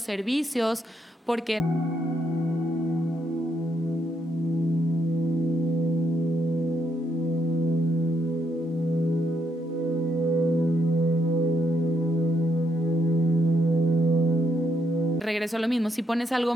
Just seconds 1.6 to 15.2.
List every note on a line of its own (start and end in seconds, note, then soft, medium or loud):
1.60 15.20 E3 medium
1.60 15.20 B3 medium
1.60 15.20 C#4 medium
1.60 3.11 F#4 medium
1.64 15.20 B3 medium
2.12 15.20 G#4 medium
2.66 15.20 B4 medium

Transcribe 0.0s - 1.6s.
servicios, porque